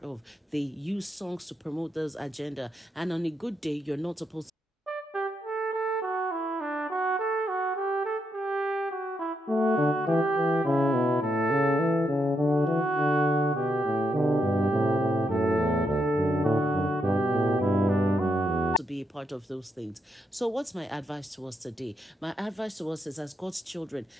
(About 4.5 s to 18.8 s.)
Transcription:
4.86 flugelhorn D5
5.14 flugelhorn G4
5.44 flugelhorn A4
5.73 flugelhorn A4
6.02 flugelhorn F#4
6.31 flugelhorn E4
6.61 flugelhorn D4
6.90 flugelhorn F#4
7.19 flugelhorn A4
7.48 flugelhorn F#4
7.76 flugelhorn G4
8.05 flugelhorn A4
8.34 flugelhorn G4
8.91 flugelhorn F#4
9.19 flugelhorn E4
9.48 euphonium A3, flugelhorn F#4
9.78 euphonium D3
10.07 euphonium E3, flugelhorn G4
10.36 euphonium E3
10.64 euphonium C#3, flugelhorn E4
10.93 euphonium B2
11.22 euphonium A2, flugelhorn A4
11.51 euphonium C#3
11.79 euphonium E3
12.08 euphonium C#3
12.37 euphonium D3, flugelhorn F#4
12.67 euphonium E3
12.96 euphonium D3
13.55 euphonium B2, flugelhorn G4
13.85 euphonium A2
14.13 euphonium B2, bass trombone D3, flugelhorn G4
14.42 bass trombone G2
14.71 bass trombone A2, euphonium C3
15.00 bass trombone A2
15.29 bass trombone F#2, euphonium A2, flugelhorn A4
15.58 bass trombone E2
15.87 bass trombone D2, euphonium D3, flugelhorn A4
16.16 bass trombone F#2
16.44 bass trombone A2, flugelhorn F#4
16.74 bass trombone F#2
17.03 bass trombone G2, euphonium B2, flugelhorn G4
17.32 bass trombone A2
17.60 bass trombone G2, flugelhorn E4
17.89 flugelhorn D4
18.19 bass trombone F#2, flugelhorn F#4
18.48 bass trombone E2

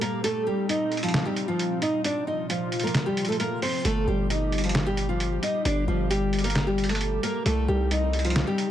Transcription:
Already playing: analog synth pad A#2 G3 G4
0.01 nylon-string guitar A#3 A#4, closed hi-hat
0.24 nylon-string guitar A3 A4, analog synth pad C4 D#4, closed hi-hat
0.47 nylon-string guitar G3 G4
0.69 nylon-string guitar D#4 D#5, closed hi-hat
0.92 closed hi-hat
0.97 closed hi-hat
1.03 nylon-string guitar F3 F4, closed hi-hat
1.08 closed hi-hat
1.14 snare, closed hi-hat
1.26 nylon-string guitar G3 G4
1.36 closed hi-hat
1.48 nylon-string guitar F3 F4
1.59 closed hi-hat
1.82 nylon-string guitar D#4 D#5, closed hi-hat
2.04 analog synth pad A#2 C3 F3 F4, nylon-string guitar D4 D5, closed hi-hat
2.27 nylon-string guitar D#4 D#5
2.50 nylon-string guitar F3 F4, closed hi-hat
2.72 closed hi-hat
2.80 nylon-string guitar A#4, closed hi-hat
2.84 nylon-string guitar A#3, closed hi-hat
2.94 snare, closed hi-hat
3.06 nylon-string guitar G3 G4
3.17 closed hi-hat
3.25 nylon-string guitar A4, closed hi-hat
3.29 nylon-string guitar A3, closed hi-hat
3.40 nylon-string guitar A#3 A#4, closed hi-hat
3.62 nylon-string guitar C4 C5, open hi-hat
3.85 808-style bass G1, analog synth pad G3 G4, nylon-string guitar A3 A4, closed hi-hat
4.07 808-style bass G1, nylon-string guitar G3 G4
4.30 nylon-string guitar D#4 D#5, closed hi-hat
4.52 closed hi-hat
4.58 closed hi-hat
4.64 nylon-string guitar F3 F4, closed hi-hat
4.69 closed hi-hat
4.75 snare, closed hi-hat
4.86 nylon-string guitar G3 G4
4.97 closed hi-hat
5.09 nylon-string guitar F3 F4
5.20 closed hi-hat
5.43 nylon-string guitar D#4 D#5, closed hi-hat
5.65 808-style bass G1, nylon-string guitar D4 D5, closed hi-hat
5.88 808-style bass G1, nylon-string guitar F3 F4
6.10 nylon-string guitar G3 G4, closed hi-hat
6.33 closed hi-hat
6.39 closed hi-hat
6.44 nylon-string guitar A#3 A#4, closed hi-hat
6.50 closed hi-hat
6.55 snare, closed hi-hat
6.67 nylon-string guitar G3 G4
6.78 closed hi-hat
6.84 closed hi-hat
6.89 nylon-string guitar A3 A4, closed hi-hat
6.95 closed hi-hat
7.01 closed hi-hat
7.23 nylon-string guitar A#3 A#4, closed hi-hat
7.46 808-style bass C2, nylon-string guitar A3 A4, analog synth pad C4 D#4, closed hi-hat
7.68 808-style bass C2, nylon-string guitar G3 G4
7.91 nylon-string guitar D#4 D#5, closed hi-hat
8.13 closed hi-hat
8.19 closed hi-hat
8.25 nylon-string guitar F3 F4, closed hi-hat
8.30 closed hi-hat
8.36 snare, closed hi-hat
8.47 nylon-string guitar G3 G4
8.58 closed hi-hat

